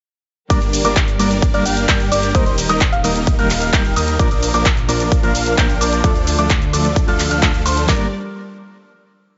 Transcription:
0.50 G1 G3 A#3 D4 G4 A#4 D5 D6, kick, closed hi-hat, shaker
0.62 closed hi-hat, shaker
0.73 open hi-hat, shaker
0.84 G1 G3 A#3 D4 A#4 D5 D6, closed hi-hat, shaker
0.96 kick, clap, closed hi-hat, shaker
1.08 closed hi-hat, shaker
1.19 G1 G3 A#3 D4 A#4 D5 D6, open hi-hat, shaker
1.31 closed hi-hat, shaker
1.42 kick, closed hi-hat, shaker
1.53 G1 G3 A#3 D4 A#4 D5 F5 F6, closed hi-hat, shaker
1.66 G5, open hi-hat, shaker
1.77 closed hi-hat, shaker
1.88 G2 G3 A#3 D4 A#4 G5 G6, kick, clap, closed hi-hat, shaker
2.00 closed hi-hat, shaker
2.12 G1 G3 A#3 D4 A#4 D5 D6, open hi-hat, shaker
2.23 closed hi-hat, shaker
2.34 D#1 D#3 G3 A#3 D#4 A#4 C5 D#5 D#6, kick, closed hi-hat, shaker
2.46 C5, closed hi-hat, shaker
2.58 open hi-hat, shaker
2.69 D#1 G3 A#3 D#4 A#4 D#5 D#6, closed hi-hat, shaker
2.81 kick, clap, closed hi-hat, shaker
2.93 F5, closed hi-hat, shaker
3.04 D#1 G3 A#3 D#4 A#4 D#5 F5 D#6, open hi-hat, shaker
3.16 closed hi-hat, shaker
3.27 kick, closed hi-hat, shaker
3.38 D#1 G3 A#3 D#4 A#4 F5 F6, closed hi-hat, shaker
3.50 clap, open hi-hat, shaker
3.62 closed hi-hat, shaker
3.73 D#1 G3 A#3 D#4 A#4 G6, kick, clap, closed hi-hat, shaker
3.85 closed hi-hat, shaker
3.96 D#2 G3 A#3 D#4 A#4 D#5 D#6, open hi-hat, shaker
4.08 closed hi-hat, shaker
4.19 A#1 F3 A#3 D4 F4 A#4 D5 D6, kick, closed hi-hat, shaker
4.31 closed hi-hat, shaker
4.43 open hi-hat, shaker
4.54 A#1 F3 A#3 D4 A#4 D5 D6, closed hi-hat, shaker
4.66 kick, clap, closed hi-hat, shaker
4.77 closed hi-hat, shaker
4.88 A#1 F3 A#3 D4 A#4 D5 D6, open hi-hat, shaker
5.00 closed hi-hat, shaker
5.12 kick, closed hi-hat, shaker
5.23 A#1 F3 A#3 D4 A#4 F5 F6, closed hi-hat, shaker
5.35 open hi-hat, shaker
5.46 closed hi-hat, shaker
5.57 A#1 F3 A#3 D4 A#4 G5, kick, clap, closed hi-hat, shaker
5.70 closed hi-hat, shaker
5.81 A#1 F3 A#3 D4 A#4 D5 D6, open hi-hat, shaker
5.93 closed hi-hat, shaker
6.04 D2 D3 F3 A3 D4 A4 D5 D6, kick, closed hi-hat, shaker
6.16 closed hi-hat, shaker
6.27 open hi-hat, shaker
6.38 D2 F3 A3 D4 A4 D5 D6, closed hi-hat, shaker
6.50 kick, clap, closed hi-hat, shaker
6.62 closed hi-hat, shaker
6.73 D2 F3 A3 D4 A4 D5 D6, open hi-hat, shaker
6.85 closed hi-hat, shaker
6.96 kick, closed hi-hat, shaker
7.07 D2 F3 A3 D4 A4 F5 F6, closed hi-hat, shaker
7.19 clap, open hi-hat, shaker
7.31 D2 F3 A3 D4 A4 F5 F6, closed hi-hat, shaker
7.42 F3 A3 D4 A4, kick, clap, closed hi-hat, shaker
7.54 closed hi-hat, shaker
7.66 D2 F3 A3 D4 A4 C5 C6, open hi-hat, shaker
7.77 closed hi-hat, shaker
7.87 G1 G3 A#3 D4 G4 A#4 D5 D6, kick, snare, clap

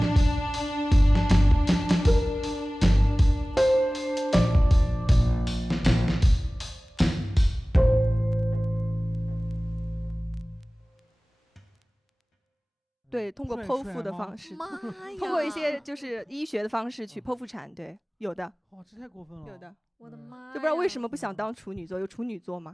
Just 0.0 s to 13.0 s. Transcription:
Already playing: D4
0.02 snare
0.16 kick, open hi-hat
0.54 open hi-hat
0.92 G1, kick, open hi-hat
1.15 snare
1.30 G1, snare, open hi-hat
1.51 kick
1.67 snare, open hi-hat
1.89 snare, open hi-hat
2.05 A#4, kick, open hi-hat
2.44 open hi-hat
2.81 G1, snare, open hi-hat
3.19 kick, open hi-hat
3.57 C5, open hi-hat
3.95 open hi-hat
4.17 closed hi-hat
4.33 A#1 D5, snare, open hi-hat
4.55 kick
4.71 kick, open hi-hat
5.09 A#1, kick, open hi-hat
5.47 open hi-hat
5.70 snare
5.85 A#1, snare, open hi-hat
6.08 snare
6.22 kick, open hi-hat
6.60 open hi-hat
6.99 G1, snare, open hi-hat
7.37 kick, open hi-hat
7.75 A1 C5, kick

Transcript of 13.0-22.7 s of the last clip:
对通过剖腹的方式，妈呀！通过一些就是医学的方式去剖腹产，对，有的哇，这太过分了。有的，嗯我的妈，就不知道为什么不想当处女座，有处女座吗？